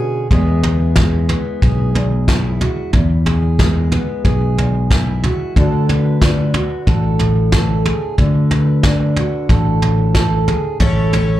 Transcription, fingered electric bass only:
0.31 1.33 E2 medium
1.62 2.64 B1 medium
2.94 3.96 E2 medium
4.25 5.27 B1 medium
5.57 6.58 D2 medium
6.87 7.89 A1 medium
8.18 9.20 D2 medium
9.49 10.51 A1 medium
10.81 11.39 A1 medium

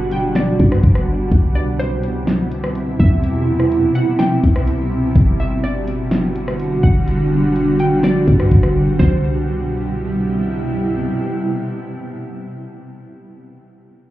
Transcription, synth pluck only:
0.12 0.35 G5 medium
0.36 0.81 D5 medium
1.55 1.78 D5 medium
1.79 2.25 C5 medium
3.00 3.22 E5 medium
3.95 4.18 F#5 medium
4.19 5.11 G5 medium
5.40 5.63 E5 medium
5.64 6.09 D5 medium
6.83 7.06 F#5 medium
7.80 8.03 G5 medium
8.04 8.49 D5 medium
8.99 10.39 C5 medium

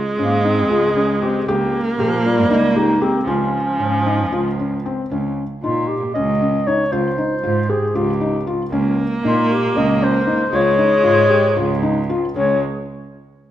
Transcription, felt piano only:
0.18 0.33 C#4 medium
0.45 0.59 D#4 medium
0.70 0.84 F4 medium
0.96 1.10 C#4 medium
1.22 1.36 C4 medium
1.48 1.77 G4 medium
1.99 2.14 G4 medium
2.26 2.40 F4 medium
2.50 2.65 D#4 medium
2.76 2.91 G4 medium
3.02 3.16 G4 medium
3.27 3.57 F4 medium
3.80 3.95 C#4 medium
4.06 4.21 D#4 medium
4.32 4.47 F4 medium
4.59 4.74 C#4 medium
4.86 5.00 C4 medium
5.11 5.41 C#4 medium
5.64 5.93 D#4 medium
6.15 6.30 C#4 medium
6.41 6.56 C#4 medium
6.67 6.82 D#4 medium
6.92 7.07 F4 medium
7.18 7.33 D#4 medium
7.43 7.58 F4 medium
7.69 7.84 G4 medium
7.95 8.10 F4 medium
8.21 8.36 D#4 medium
8.47 8.62 F4 medium
8.72 9.02 C#4 medium
9.25 9.54 D#4 medium
9.76 9.90 C#4 medium
10.02 10.16 C#4 medium
10.27 10.41 D#4 medium
10.53 10.67 F4 medium
10.78 10.93 D#4 medium
11.04 11.19 F4 medium
11.30 11.45 G4 medium
11.57 11.72 F4 medium
11.83 11.98 D#4 medium
12.10 12.24 F4 medium
12.36 12.60 C#4 medium

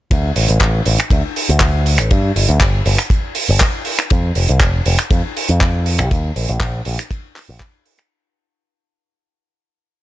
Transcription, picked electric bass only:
0.11 0.30 D2 medium
0.36 0.46 A1 medium
0.49 0.58 A1 medium
0.86 0.96 A1 medium
1.11 1.21 D2 medium
1.49 1.99 D2 medium
1.99 2.08 A1 loud
2.11 2.30 G2 medium
2.36 2.46 G1 medium
2.49 2.58 D2 medium
2.61 2.80 G1 medium
2.86 2.96 G1 medium
3.49 3.58 G1 loud
4.11 4.30 F2 loud
4.36 4.46 F1 medium
4.49 4.58 C2 loud
4.86 4.96 F1 loud
5.11 5.21 F2 medium
5.49 6.01 F2 medium
5.99 6.08 C2 loud
6.11 6.30 D#2 loud
6.36 6.46 A#1 medium
6.49 6.58 A#1 loud
6.60 6.80 A#1 medium
6.86 6.96 A#1 loud
7.49 7.58 A#1 loud

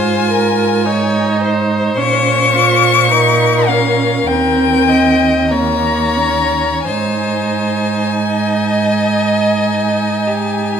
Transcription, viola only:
0.00 0.88 F4 soft
0.87 1.99 D#4 medium
1.97 2.55 C#4 medium
2.54 3.10 F4 medium
3.11 3.70 D#4 medium
3.69 4.30 C#4 medium
4.28 5.52 C4 soft
5.50 6.19 A#3 soft
6.17 6.87 C#4 soft
6.86 10.80 D#4 soft

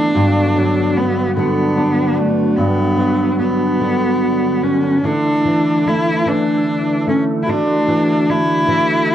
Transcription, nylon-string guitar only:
0.00 1.22 D3 medium
0.00 0.23 E3 medium
0.00 0.23 A3 soft
0.00 1.77 D4 soft
0.15 2.56 G2 medium
0.56 2.96 F#3 soft
0.96 2.16 B3 soft
1.37 3.80 D3 medium
1.77 5.27 D4 soft
2.18 3.38 B3 soft
2.57 5.02 G2 medium
2.97 5.10 F#3 soft
3.39 4.61 B3 soft
3.80 5.03 D3 medium
4.63 5.11 B3 soft
5.04 7.47 D3 medium
5.44 6.25 E3 soft
5.85 7.06 A3 soft
6.25 7.87 E3 medium
7.07 8.29 A3 soft
7.48 9.14 D3 medium
7.87 8.67 E3 soft
8.29 9.14 A3 soft
8.67 9.14 E3 medium

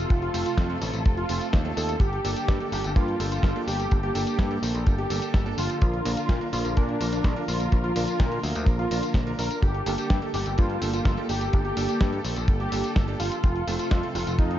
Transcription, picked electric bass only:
0.10 0.28 F1 loud
0.34 0.43 F1 medium
0.58 0.76 F2 loud
0.82 0.91 A1 loud
0.94 1.03 A1 medium
1.06 1.24 F1 medium
1.29 1.38 F1 medium
1.54 1.71 D#2 medium
1.77 1.95 D#2 medium
2.00 2.18 G1 loud
2.24 2.33 G1 medium
2.48 2.57 G2 medium
2.72 2.81 G1 loud
2.84 2.93 G1 medium
2.96 3.14 G2 medium
3.20 3.38 G1 medium
3.43 3.52 G1 loud
3.68 3.85 G1 medium
3.92 4.09 G1 loud
4.15 4.24 G1 medium
4.39 4.57 G2 loud
4.63 4.72 A#1 loud
4.74 4.83 A#1 medium
4.87 5.05 G1 medium
5.10 5.19 G1 medium
5.34 5.52 G1 medium
5.58 5.67 G1 medium
5.82 6.00 A#1 loud
6.05 6.14 A#1 medium
6.29 6.38 A#2 medium
6.53 6.62 A#1 loud
6.65 6.74 A#1 medium
6.77 6.95 A#2 medium
7.01 7.19 A#1 medium
7.24 7.33 A#1 loud
7.48 7.66 A#1 medium
7.72 7.90 A#1 loud
7.96 8.05 A#1 medium
8.20 8.38 A#2 loud
8.44 8.53 D2 loud
8.55 8.64 D2 medium
8.66 8.85 A#1 medium
8.91 9.00 A#1 medium
9.14 9.33 A#1 medium
9.39 9.48 A#1 medium
9.63 9.81 G1 loud
9.86 9.95 G1 loud
10.10 10.19 G2 medium
10.34 10.43 G1 loud
10.46 10.55 G1 medium
10.59 10.76 G2 medium
10.82 11.00 G1 medium
11.05 11.14 G1 loud
11.29 11.47 G1 medium
11.53 11.71 G1 loud
11.77 11.86 G1 medium
12.01 12.19 G2 loud
12.25 12.34 A#1 loud
12.37 12.45 A#1 medium
12.48 12.66 G1 medium
12.72 12.81 G1 medium
12.96 13.14 G1 medium
13.20 13.29 G1 medium
13.44 13.62 F1 loud
13.67 13.76 F1 loud
13.92 14.00 F2 medium
14.15 14.24 F1 loud
14.27 14.36 F1 medium
14.39 14.57 F2 medium

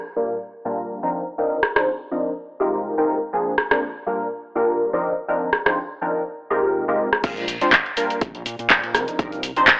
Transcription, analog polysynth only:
0.16 0.37 A#2 medium
0.16 0.37 G3 medium
0.16 0.37 A#3 medium
0.16 0.37 D4 medium
0.16 0.38 F4 medium
0.16 0.38 A#4 medium
0.65 1.00 A#2 medium
0.65 1.00 G3 medium
0.65 1.00 A#3 medium
0.65 1.00 D4 medium
0.65 1.00 F4 medium
0.65 1.00 A#4 loud
1.03 1.23 F3 medium
1.03 1.23 C4 medium
1.03 1.23 D4 medium
1.03 1.23 D#4 medium
1.03 1.23 A#4 loud
1.38 1.59 F3 medium
1.38 1.59 C4 medium
1.38 1.59 D4 medium
1.38 1.59 D#4 medium
1.38 1.60 A#4 loud
1.76 1.88 F3 medium
1.76 1.88 C4 medium
1.76 1.88 D4 medium
1.76 1.88 D#4 medium
1.76 1.88 C5 loud
2.11 2.32 F3 medium
2.11 2.32 C4 medium
2.11 2.33 D4 medium
2.11 2.33 D#4 medium
2.11 2.33 A#4 medium
2.60 2.95 C3 medium
2.60 2.95 G#3 medium
2.60 2.95 D#4 medium
2.60 2.95 F4 medium
2.60 2.95 G4 medium
2.60 2.95 A#4 loud
2.98 3.18 C3 medium
2.98 3.18 G#3 medium
2.98 3.18 D#4 medium
2.98 3.18 F4 medium
2.98 3.18 G4 medium
2.98 3.18 A#4 loud
3.33 3.54 F3 medium
3.33 3.54 A#3 medium
3.33 3.54 C4 medium
3.33 3.54 D4 medium
3.33 3.55 G#4 loud
3.71 3.83 F3 medium
3.71 3.83 A#3 medium
3.71 3.83 C4 medium
3.71 3.83 D4 medium
3.71 3.83 A#4 medium
4.06 4.27 A#2 medium
4.06 4.28 G3 medium
4.06 4.28 A#3 medium
4.06 4.28 D4 medium
4.06 4.28 F4 medium
4.06 4.28 A#4 medium
4.55 4.90 A#2 medium
4.55 4.90 G3 medium
4.55 4.90 A#3 medium
4.55 4.90 D4 medium
4.55 4.90 F4 medium
4.55 4.90 A#4 loud
4.93 5.13 F3 medium
4.93 5.13 C4 medium
4.93 5.13 D4 medium
4.93 5.14 D#4 medium
4.93 5.14 A#4 loud
5.28 5.49 F3 medium
5.28 5.50 C4 medium
5.28 5.50 D4 medium
5.28 5.50 D#4 medium
5.28 5.50 A#4 loud
5.66 5.78 F3 medium
5.66 5.78 C4 medium
5.66 5.78 D4 medium
5.66 5.78 D#4 medium
5.66 5.78 C5 loud
6.01 6.23 F3 medium
6.01 6.23 C4 medium
6.01 6.23 D4 medium
6.01 6.23 D#4 medium
6.01 6.23 A#4 medium
6.50 6.85 C3 medium
6.50 6.85 G#3 medium
6.50 6.85 D#4 medium
6.50 6.85 F4 medium
6.50 6.85 G4 medium
6.50 6.85 A#4 loud
6.88 7.08 C3 medium
6.88 7.08 G#3 medium
6.88 7.09 D#4 medium
6.88 7.09 F4 medium
6.88 7.09 G4 medium
6.88 7.09 A#4 loud
7.23 7.45 G#3 medium
7.23 7.45 C4 medium
7.23 7.45 D4 medium
7.23 7.45 F4 medium
7.23 7.45 A#4 loud
7.61 7.73 G#3 medium
7.61 7.73 C4 medium
7.61 7.73 D4 medium
7.61 7.73 F4 medium
7.61 7.74 C5 loud
7.97 8.18 G3 medium
7.97 8.18 A#3 medium
7.97 8.18 D4 medium
7.97 8.18 F4 medium
7.97 8.18 A#4 medium
8.70 9.16 F3 medium
8.70 9.16 C4 medium
8.70 9.16 D4 medium
8.70 9.16 D#4 medium
8.70 9.16 A#4 medium
9.19 9.40 F3 medium
9.19 9.40 C4 medium
9.19 9.40 D4 medium
9.19 9.40 D#4 medium
9.19 9.40 A#4 loud
9.57 9.68 F3 medium
9.57 9.68 C4 medium
9.57 9.69 D4 medium
9.57 9.69 D#4 medium
9.57 9.69 C5 loud

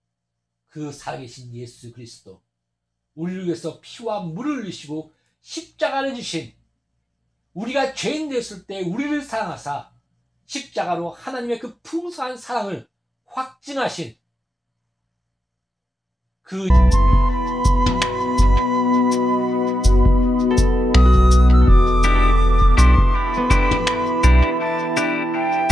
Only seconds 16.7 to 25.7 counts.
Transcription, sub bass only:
16.70 16.89 B1 loud
16.92 17.10 F#1 loud
18.38 18.57 F#1 loud
19.85 20.03 F#1 medium
20.94 21.65 B1 medium
21.68 22.74 E1 loud
22.78 22.96 B1 medium
24.24 24.42 B1 loud

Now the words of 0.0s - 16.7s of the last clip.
그 살아계신 예수 그리스도 우리를 위해서 피와 물을 흘리시고 십자가를 지신 우리가 죄인 됐을 때 우리를 사랑하사 십자가로 하나님의 그 풍성한 사랑을 확증하신 그